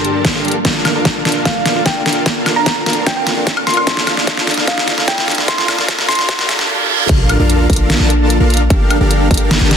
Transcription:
Already playing: ambient pad G2 F3 A#3 A5, supersaw synth D4 G4 A4 A#4 A5, synth pluck C6, riser
0.05 closed hi-hat
0.25 kick, snare, closed hi-hat
0.35 supersaw synth D4 G4 A4 A#4 F5
0.45 closed hi-hat
0.48 closed hi-hat
0.51 closed hi-hat
0.65 ambient pad A#2 D4, supersaw synth D4 F4 A4 A#4 F5, kick, snare, closed hi-hat
0.85 snare, closed hi-hat, high woodblock
0.95 supersaw synth D4 F4 A4 A#4 F5
1.05 kick, snare, closed hi-hat
1.25 supersaw synth D4 F4 A4 A#4 F5, snare, closed hi-hat
1.29 closed hi-hat
1.32 closed hi-hat
1.45 supersaw synth D4, synth pluck F5, kick, snare, closed hi-hat
1.66 snare, closed hi-hat
1.76 supersaw synth D4 F4 A4 A#4 F5
1.86 synth pluck G5, kick, snare, closed hi-hat
2.06 supersaw synth D4 F4 A4 A#4 F5, snare, closed hi-hat
2.09 closed hi-hat
2.13 closed hi-hat
2.26 ambient pad G2 A#3, supersaw synth F4 F5, kick, snare, closed hi-hat
2.46 snare, closed hi-hat, high woodblock
2.56 supersaw synth D4 F4 A4 A#4 F5, synth pluck A#5
2.66 kick, snare, closed hi-hat
2.86 supersaw synth D4 F4 A4 A#4 F5, snare, closed hi-hat
2.90 closed hi-hat
2.93 closed hi-hat
3.06 supersaw synth D4 F4 A4 F5, synth pluck G5, kick, snare, closed hi-hat
3.17 synth pluck G5
3.27 snare, closed hi-hat
3.37 supersaw synth D4 F4 A4 A#4 F5
3.47 kick, snare, closed hi-hat
3.57 high woodblock
3.67 supersaw synth D4 F4 A4 A#4 F5, synth pluck C6, snare, closed hi-hat
3.70 closed hi-hat
3.74 synth pluck C6, closed hi-hat, high woodblock
3.87 ambient pad D2 D3 C4 F4, supersaw synth D4 F4 A4 F5, kick, snare, closed hi-hat
3.97 snare
4.07 snare, closed hi-hat, high woodblock
4.17 supersaw synth D4 F4 A4 F5, snare
4.27 kick, snare, closed hi-hat
4.37 snare
4.47 snare, closed hi-hat
4.51 closed hi-hat
4.54 supersaw synth D4 F4 A4 F5, snare, closed hi-hat
4.67 synth pluck F5, kick, snare, closed hi-hat
4.78 snare
4.88 snare, closed hi-hat
4.98 supersaw synth D4 F4 A4 F5, snare
5.08 supersaw synth D4 F4 A4, synth pluck G5, kick, snare, closed hi-hat
5.18 snare
5.28 snare, closed hi-hat
5.31 closed hi-hat
5.35 supersaw synth D4 F4 A4 F5, snare, closed hi-hat
5.48 ambient pad G2 F3 A#3 A4, supersaw synth D4 A4 A#4, synth pluck C6, kick, snare, closed hi-hat
5.58 synth pluck C6, snare
5.68 supersaw synth D4 F4 A4 A#4 F5, snare, closed hi-hat, high woodblock
5.79 snare
5.88 supersaw synth D4 F4 A4 A#4 F5, kick, snare, closed hi-hat
5.99 snare
6.08 supersaw synth D4 F4 A4 A#4 F5, synth pluck C6, snare, closed hi-hat
6.12 closed hi-hat
6.15 snare, closed hi-hat
6.29 supersaw synth D4 F4 A4 A#4 F5, kick, snare, closed hi-hat, reverse cymbal
6.39 snare
6.49 supersaw synth D4 F4 A4 A#4 F5, snare, closed hi-hat
6.59 snare
6.69 supersaw synth D4 F4 A4 A#4 F5
6.89 supersaw synth D4 F4 A4 A#4 F5
7.09 808-style bass A#1, ambient pad F3 A#3 D4, supersaw synth D4 F4 A4, kick, closed hi-hat, crash, sub drop
7.29 closed hi-hat, high woodblock
7.39 808-style bass A#1, supersaw synth D4 F4 A4 A#4 F5
7.50 closed hi-hat
7.70 808-style bass A#1, supersaw synth D4 A#4, kick, closed hi-hat
7.73 closed hi-hat
7.76 closed hi-hat
7.90 snare, closed hi-hat
8.00 808-style bass A#1, supersaw synth D4 F4 A4 A#4 A5
8.10 closed hi-hat
8.30 closed hi-hat
8.40 808-style bass A#1, supersaw synth D4 F4 A4 A#4 F5
8.50 closed hi-hat
8.54 closed hi-hat
8.57 closed hi-hat
8.70 808-style bass G1, ambient pad G3 A#3 F4 A5, supersaw synth D4 G4 A4 A#4 F5, kick, closed hi-hat
8.90 closed hi-hat, high woodblock
9.01 808-style bass G1, supersaw synth D4 G4 A4 A#4 F5
9.11 closed hi-hat
9.31 808-style bass G1, supersaw synth D4 G4 A4 A#4, kick, closed hi-hat
9.34 closed hi-hat
9.37 closed hi-hat
9.51 snare, closed hi-hat
9.61 808-style bass G1, supersaw synth D4 G4 A4 A#4 A5
9.71 snare, closed hi-hat

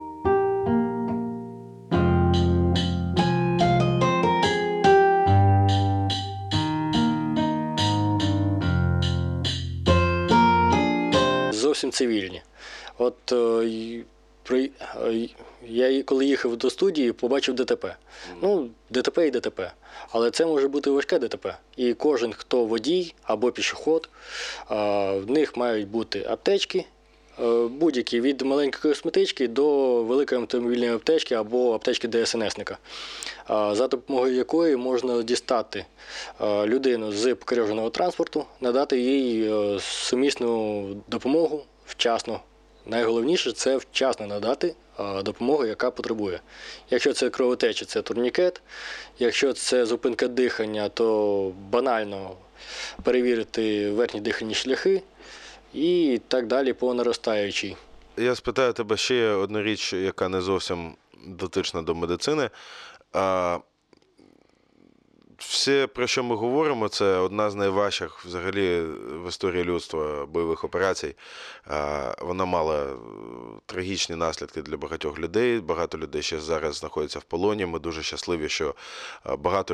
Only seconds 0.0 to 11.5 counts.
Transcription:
Already playing: upright bass D#2, nylon-string guitar D#4 G4, steel-string acoustic guitar A#4
0.24 upright bass A#1, nylon-string guitar G4
0.66 upright bass A#1, nylon-string guitar A#3
1.08 muted nylon-string guitar stroke
1.91 upright bass F1, nylon-string guitar F2 F3 G#3 C4 F4, tambourine
2.34 tambourine
2.75 muted nylon-string guitar stroke, tambourine
3.16 upright bass C2, nylon-string guitar F3, steel-string acoustic guitar G#5, tambourine
3.59 upright bass C2, nylon-string guitar G#3, steel-string acoustic guitar F5, tambourine
3.80 steel-string acoustic guitar D#5
4.01 nylon-string guitar C4, steel-string acoustic guitar C5, tambourine
4.23 steel-string acoustic guitar A#4
4.42 steel-string acoustic guitar G#4, muted nylon-string guitar stroke, tambourine
4.84 steel-string acoustic guitar G4, tambourine
5.26 upright bass G1, nylon-string guitar G2, tambourine
5.69 tambourine
6.10 muted nylon-string guitar stroke, tambourine
6.51 upright bass A#1, nylon-string guitar D#3, tambourine
6.93 upright bass A#1, nylon-string guitar A#3, tambourine
7.36 nylon-string guitar D#4, tambourine
7.77 nylon-string guitar G#2, tambourine
8.19 nylon-string guitar G2, tambourine
8.61 upright bass F1, nylon-string guitar F2, tambourine
9.02 tambourine
9.45 muted nylon-string guitar stroke, tambourine
9.86 upright bass F2, nylon-string guitar F3, steel-string acoustic guitar C5, tambourine
10.28 upright bass F2, nylon-string guitar A#3, steel-string acoustic guitar A#4, tambourine
10.70 nylon-string guitar D4, steel-string acoustic guitar G#4, tambourine
11.12 nylon-string guitar C3, steel-string acoustic guitar C5, tambourine

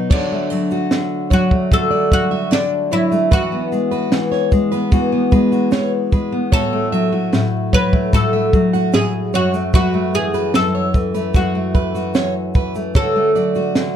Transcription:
Already playing: steel-string acoustic guitar B2 F#3 B3 D#4 F#4
0.10 steel-string acoustic guitar D3 F#4 C#5, oud D4, kick, crash
0.32 steel-string acoustic guitar A3
0.50 steel-string acoustic guitar F#3 D5, shaker
0.71 steel-string acoustic guitar F#4, shaker
0.91 steel-string acoustic guitar D3, snare, shaker
1.30 steel-string acoustic guitar F#3 C#5, oud F#4, kick, shaker
1.51 steel-string acoustic guitar A3, kick
1.72 steel-string acoustic guitar D3 F#4, oud A4, kick, shaker
1.91 steel-string acoustic guitar A3 D5
2.12 steel-string acoustic guitar F#3, oud F#4, kick, shaker
2.31 steel-string acoustic guitar F#4 E5
2.51 steel-string acoustic guitar D3 D5, oud D4, snare, shaker
2.92 steel-string acoustic guitar F#3 C#5, oud E4, shaker
3.12 steel-string acoustic guitar A3, shaker
3.31 steel-string acoustic guitar E3 F#4 B4, oud F#4, kick, shaker
3.52 steel-string acoustic guitar B3
3.72 steel-string acoustic guitar G#3, shaker
3.91 steel-string acoustic guitar F#4 B4, shaker
4.12 steel-string acoustic guitar E3, snare, shaker
4.32 steel-string acoustic guitar C#5, snare
4.52 steel-string acoustic guitar G#3, kick, shaker
4.72 steel-string acoustic guitar B3 B4, shaker
4.92 steel-string acoustic guitar E3 F#4, kick, shaker
5.12 steel-string acoustic guitar B3
5.32 steel-string acoustic guitar G#3 B4, kick, shaker
5.52 steel-string acoustic guitar F#4, shaker
5.71 steel-string acoustic guitar E3 C#5, snare, shaker
6.12 steel-string acoustic guitar G#3 B4, kick, shaker
6.32 steel-string acoustic guitar B3
6.52 steel-string acoustic guitar A2 F#4 C#5, oud A4, kick, shaker
6.73 steel-string acoustic guitar A3
6.92 steel-string acoustic guitar F#3 E5, shaker
7.12 steel-string acoustic guitar F#4
7.33 steel-string acoustic guitar A2, snare, shaker
7.73 steel-string acoustic guitar F#3 C#5, oud B4, kick, shaker
7.93 steel-string acoustic guitar A3, kick
8.13 steel-string acoustic guitar A2 F#4, oud A4, kick, shaker
8.33 steel-string acoustic guitar A3 E5
8.53 steel-string acoustic guitar F#3, kick, shaker
8.73 steel-string acoustic guitar F#4 F#5, shaker
8.93 steel-string acoustic guitar A2 E5, oud G#4, snare, shaker
9.34 steel-string acoustic guitar F#2 C#5, oud F#4, shaker
9.54 steel-string acoustic guitar A3, shaker
9.74 steel-string acoustic guitar F#2 F#4 B4, oud F#4, kick, shaker
9.94 steel-string acoustic guitar A3
10.14 steel-string acoustic guitar E3, oud G#4, shaker
10.34 steel-string acoustic guitar F#4 B4, shaker
10.54 steel-string acoustic guitar F#2, oud A4, snare, shaker
10.75 steel-string acoustic guitar C#5
10.94 steel-string acoustic guitar E3, kick, shaker
11.15 steel-string acoustic guitar A3 B4, shaker
11.34 steel-string acoustic guitar F#2 F#4, oud F#4, kick, shaker
11.55 steel-string acoustic guitar A3
11.75 steel-string acoustic guitar E3 B4, kick, shaker
11.95 steel-string acoustic guitar F#4, shaker
12.14 steel-string acoustic guitar F#2 C#5, snare, shaker
12.55 steel-string acoustic guitar E3 B4, kick, shaker
12.75 steel-string acoustic guitar A3, shaker
12.95 steel-string acoustic guitar D3 F#4 C#5, oud A4, kick, shaker
13.16 steel-string acoustic guitar A3
13.35 steel-string acoustic guitar F#3 D5, shaker
13.55 steel-string acoustic guitar F#4, shaker
13.75 steel-string acoustic guitar D3, snare, shaker

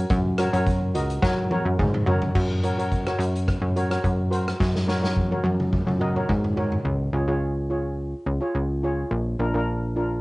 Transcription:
Already playing: steel pan F#4 A#4 C#5
0.10 analog synth bass F#2, kick, closed hi-hat
0.38 steel pan F#4 A#4 C#5, cross-stick, closed hi-hat
0.53 analog synth bass F#2, steel pan F#4 A#4 C#5, closed hi-hat
0.67 kick, closed hi-hat
0.94 analog synth bass C#2, steel pan F#4 A#4 D#5, closed hi-hat
1.10 closed hi-hat
1.22 analog synth bass F#3, steel pan F#4 A#4 C#5, kick, snare
1.51 steel pan F#4 A#4 C#5, high tom
1.65 analog synth bass F#2
1.79 analog synth bass G#2, kick, mid tom
1.94 mid tom
2.06 analog synth bass F#2, steel pan F#4 A#4 C#5, floor tom
2.22 floor tom
2.35 analog synth bass F#2, kick, crash
2.63 steel pan F#4 A#4 C#5, closed hi-hat
2.78 steel pan F#4 A#4 C#5, closed hi-hat
2.92 kick, closed hi-hat
3.07 steel pan F#4 A#4 C#5, cross-stick
3.19 analog synth bass F#2, closed hi-hat
3.36 closed hi-hat
3.48 kick, cross-stick, closed hi-hat
3.62 analog synth bass F#2
3.76 steel pan F#4 A#4 C#5, closed hi-hat
3.90 steel pan F#4 A#4 C#5, cross-stick, closed hi-hat
4.04 analog synth bass F#2, kick, closed hi-hat
4.31 steel pan F#4 A#4 C5, closed hi-hat
4.48 cross-stick, closed hi-hat
4.60 analog synth bass F#2, kick, snare
4.75 snare
4.87 steel pan F#4 A#4 C#5, snare
5.02 steel pan F#4 A#4 C#5, snare
5.17 kick, high tom
5.31 steel pan F#4 A#4 C#5, high tom
5.44 analog synth bass F#2, high tom
5.60 mid tom
5.73 kick, mid tom
5.87 analog synth bass F#2, mid tom
6.00 steel pan F#4 A#4 D#5, mid tom
6.16 steel pan F#4 A#4 C#5, mid tom
6.29 analog synth bass G#2, kick, mid tom
6.44 floor tom
6.56 steel pan F#4 A#4 C#5, floor tom
6.72 floor tom
6.85 analog synth bass C#2
7.13 analog synth bass C#2, steel pan F4 G#4 C#5
7.28 analog synth bass C#2, steel pan F4 G#4 C#5
7.70 steel pan F4 G#4 C#5
8.26 analog synth bass C#2
8.41 steel pan F4 G#4 C#5
8.55 analog synth bass C#2
8.83 steel pan F4 G#4 C#5
9.11 analog synth bass A#1
9.39 analog synth bass A#1, steel pan D4 F4 A#4
9.54 analog synth bass A#1, steel pan D4 F4 A#4
9.96 steel pan D4 F4 A#4

